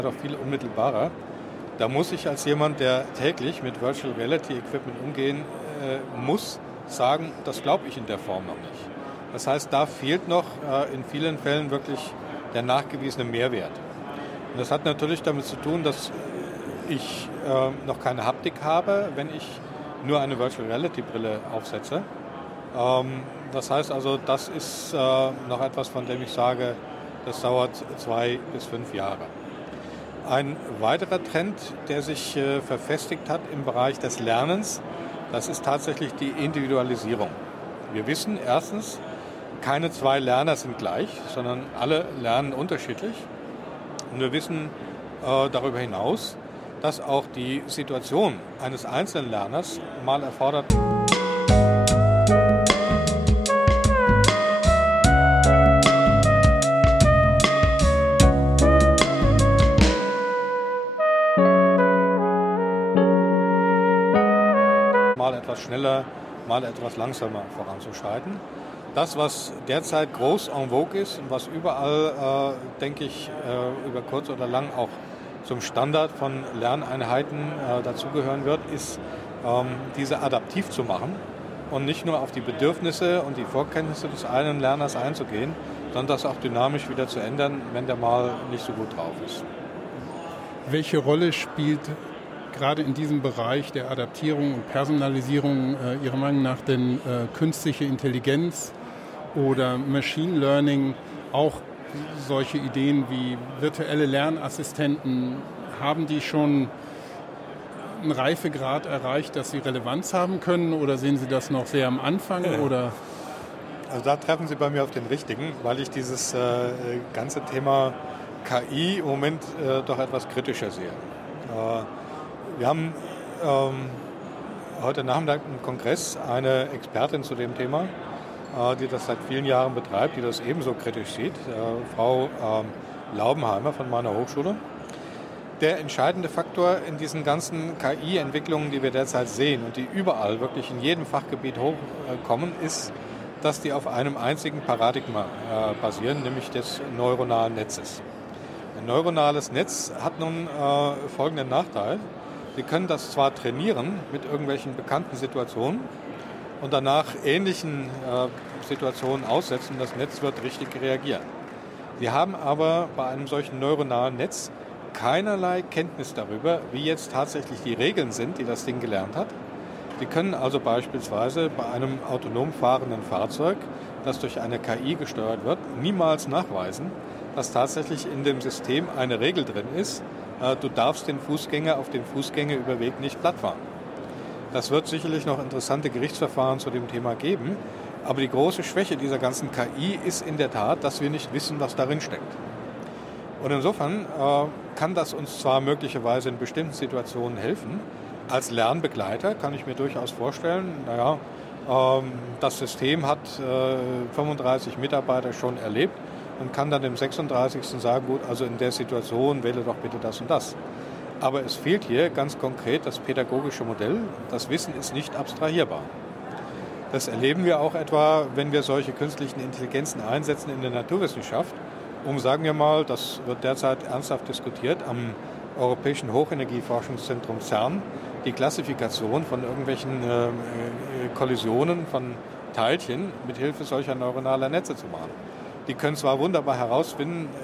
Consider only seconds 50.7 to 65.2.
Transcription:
Already playing: F#3 E4 G#4 A4 A#4 F#5
50.70 A#1 G#4, muted conga, high conga
50.91 high conga
51.08 closed hi-hat, muted conga
51.12 B4, cross-stick
51.48 G#1 G#3 G#4 B4 D#5 F#5, kick, open hi-hat, muted conga, low conga
51.52 D#5
51.88 G#1 E5, closed hi-hat
52.27 G#3 G#4 A4 D#5 F#5, closed hi-hat, muted conga, high conga
52.36 B4
52.49 high conga
52.66 D#5, muted upright bass stroke, cross-stick, closed hi-hat, muted conga
52.89 D#2, high conga
53.07 closed hi-hat, low conga
53.27 kick, closed hi-hat, high conga
53.46 C#5, closed hi-hat
53.68 kick, cross-stick
53.84 muted upright bass stroke, kick, closed hi-hat, muted conga, high conga
53.89 B4
54.07 G#1, high conga
54.24 D#5, closed hi-hat, muted conga
54.28 cross-stick
54.60 D#5, open hi-hat
54.65 D2 E5, muted conga, low conga
55.04 C#2 C#3 C#4 B4 D#5 E5 F#5, kick, closed hi-hat, muted conga
55.44 C#3 C#4 B4 C#5 E5 F5, closed hi-hat, high conga
55.53 F#5
55.66 high conga
55.83 E5, muted upright bass stroke, cross-stick, closed hi-hat, muted conga
56.06 G#1, high conga
56.23 D#5, closed hi-hat, muted conga, low conga
56.43 kick, closed hi-hat, high conga
56.62 E5, closed hi-hat, muted conga
56.84 kick, cross-stick
57.00 E1, kick, closed hi-hat, high conga
57.05 D#5
57.23 high conga
57.40 closed hi-hat, muted conga
57.44 D#5, cross-stick
57.63 kick
57.79 D2 C#5, open hi-hat, muted conga, low conga
58.20 C#2 C#3 C#4 B4 D#5 F#5, kick, closed hi-hat, muted conga, low conga
58.59 C#3 C#4 E4 B4 D#5, closed hi-hat, high conga
58.80 closed hi-hat, high conga
58.98 muted upright bass stroke, cross-stick, closed hi-hat
59.05 E5
59.16 D#5
59.22 G#1 C#5, high conga
59.33 D#5
59.39 C#5, closed hi-hat, muted conga, low conga
59.59 kick, cross-stick, closed hi-hat, high conga
59.78 B4, kick, snare
60.99 D#5
61.37 F#3 C#4 G#4 C#5 D#5
61.45 E5
61.78 B4
62.18 G#4
62.57 A#4
62.95 F#3 C#4 G#4 A#4 C#5
64.14 G#3 G#4 B4 D#5 F#5
64.54 C#5
64.93 B4

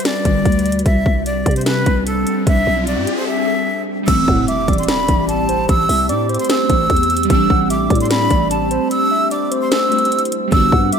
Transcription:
Already playing: G3 F#4 B4
0.00 closed hi-hat
0.05 D5, snare, closed hi-hat
0.25 G1, kick, closed hi-hat
0.45 D2, kick, closed hi-hat
0.52 closed hi-hat
0.59 closed hi-hat
0.66 closed hi-hat
0.72 closed hi-hat
0.79 closed hi-hat
0.85 C2 C4 D4 E5, kick, closed hi-hat, riser
1.06 C2, kick
1.26 D5, closed hi-hat
1.46 C3, kick, closed hi-hat
1.51 closed hi-hat
1.56 C5, closed hi-hat
1.61 closed hi-hat
1.66 B4, snare, closed hi-hat
1.86 C2, kick, closed hi-hat
2.06 A4, closed hi-hat
2.27 closed hi-hat
2.47 C2 E5, kick, closed hi-hat
2.67 B1
2.87 D5, closed hi-hat
2.97 G2
3.07 closed hi-hat
3.17 C5
3.27 E5
4.03 G3 A3
4.07 A1 A3 C4 G4 E6, kick, closed hi-hat, crash, impact
4.13 E4
4.28 A2 F#5, kick
4.48 E5 D6, closed hi-hat
4.68 A1 D5, kick, closed hi-hat
4.73 closed hi-hat
4.78 C6, closed hi-hat
4.83 closed hi-hat
4.88 B5, snare, closed hi-hat
5.08 A1, kick, closed hi-hat
5.28 A5, closed hi-hat
5.49 C5, closed hi-hat
5.69 A1 E6, kick, closed hi-hat
5.89 C2 E5, open hi-hat
6.09 A2 D5 D6, closed hi-hat
6.29 C5, closed hi-hat
6.34 closed hi-hat
6.39 C6, closed hi-hat
6.45 closed hi-hat
6.50 E6, snare, closed hi-hat
6.70 A1, kick, closed hi-hat
6.90 E2, kick, closed hi-hat
6.96 closed hi-hat
7.03 closed hi-hat
7.10 closed hi-hat
7.17 closed hi-hat
7.23 G3, closed hi-hat
7.28 A1 A3 C4 E6, kick, closed hi-hat
7.34 D4
7.50 A1 F#5, kick
7.70 E5 D6, closed hi-hat
7.90 A2 D5, kick, closed hi-hat
7.95 closed hi-hat
8.00 C6, closed hi-hat
8.05 closed hi-hat
8.11 B5, snare, closed hi-hat
8.31 A1, kick, closed hi-hat
8.51 A5, closed hi-hat
8.71 C5, closed hi-hat
8.91 E6, closed hi-hat
9.11 E5
9.31 D5 D6, closed hi-hat
9.51 C5, closed hi-hat
9.62 C6
9.72 E6, snare, closed hi-hat
9.89 G3 A3 C4, closed hi-hat
9.94 E4
9.98 closed hi-hat
10.05 closed hi-hat
10.12 closed hi-hat
10.19 closed hi-hat
10.25 closed hi-hat
10.32 closed hi-hat
10.47 G3 B3
10.52 G1 G3 D4 F#4 B4 E6, kick, closed hi-hat
10.57 F#4
10.72 G2 F#5, kick
10.92 E5 D6, closed hi-hat

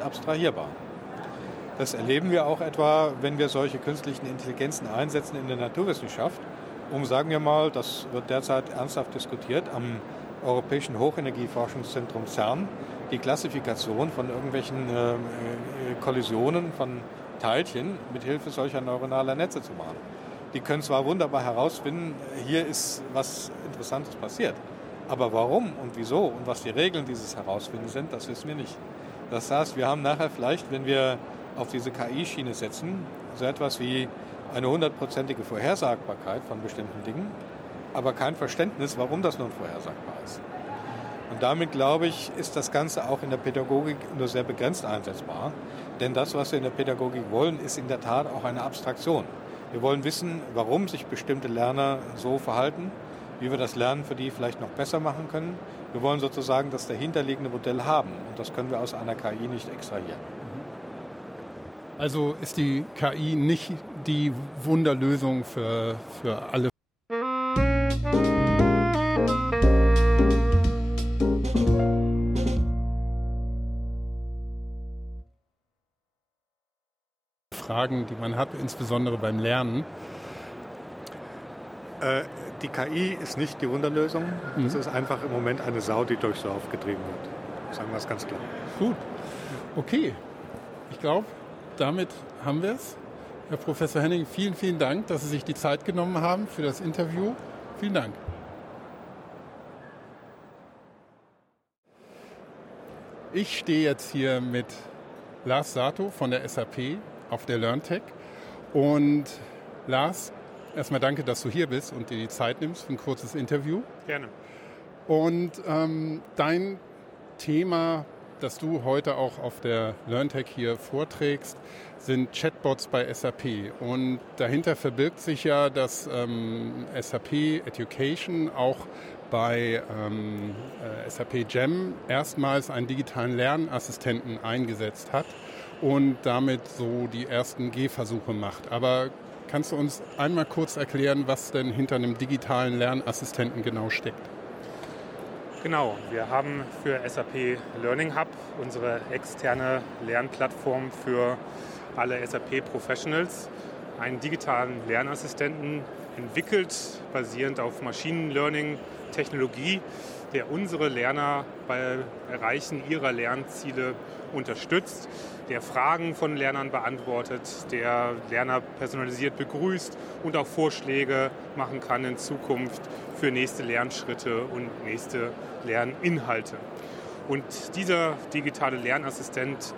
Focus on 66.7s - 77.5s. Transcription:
67.11 A#3
67.22 C4
67.56 A#1 C#4, ride
67.90 hi-hat pedal, ride
68.05 D4
68.12 G#3 C#4 D#4 G4 A#4, snare, ride
68.24 hi-hat pedal, ride
68.37 C2
68.47 G#1, ride
68.58 A#1 G#3 C#4 F4 G4 A#4, ride
68.93 D#4, ride
69.16 A#3 D#4 G#4 C5
69.27 C4, hi-hat pedal, ride
69.52 A#3
69.62 A#1 C#4 G4 C5 D#5, ride
69.96 hi-hat pedal, ride
70.18 G#3 C#4 G4 A#4, ride
70.30 hi-hat pedal, ride
70.52 F2, ride
70.64 A#1, ride
70.97 hi-hat pedal, ride
71.20 G#3 C#4 G4 A#4, ride
71.44 snare
71.54 A#2, snare
71.61 A#3
71.67 A#1 F4, kick, crash
71.73 C#5
71.79 F5
72.35 snare
72.46 snare
72.57 kick

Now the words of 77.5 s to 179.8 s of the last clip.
Fragen, die man hat, insbesondere beim Lernen? Äh, die KI ist nicht die Wunderlösung. Mhm. Es ist einfach im Moment eine Sau, die durchs Dorf getrieben wird. Sagen wir es ganz klar. Gut. Okay. Ich glaube, damit haben wir es. Herr Professor Henning, vielen, vielen Dank, dass Sie sich die Zeit genommen haben für das Interview. Vielen Dank. Ich stehe jetzt hier mit Lars Sato von der SAP auf der LearnTech. Und Lars, erstmal danke, dass du hier bist und dir die Zeit nimmst für ein kurzes Interview. Gerne. Und ähm, dein Thema, das du heute auch auf der LearnTech hier vorträgst, sind Chatbots bei SAP. Und dahinter verbirgt sich ja, dass ähm, SAP Education auch bei ähm, äh, SAP Gem erstmals einen digitalen Lernassistenten eingesetzt hat und damit so die ersten Gehversuche macht. Aber kannst du uns einmal kurz erklären, was denn hinter einem digitalen Lernassistenten genau steckt? Genau, wir haben für SAP Learning Hub unsere externe Lernplattform für alle SAP Professionals einen digitalen Lernassistenten entwickelt, basierend auf Machine Learning Technologie, der unsere Lerner bei Erreichen ihrer Lernziele unterstützt, der Fragen von Lernern beantwortet, der Lerner personalisiert begrüßt und auch Vorschläge machen kann in Zukunft für nächste Lernschritte und nächste Lerninhalte. Und dieser digitale Lernassistent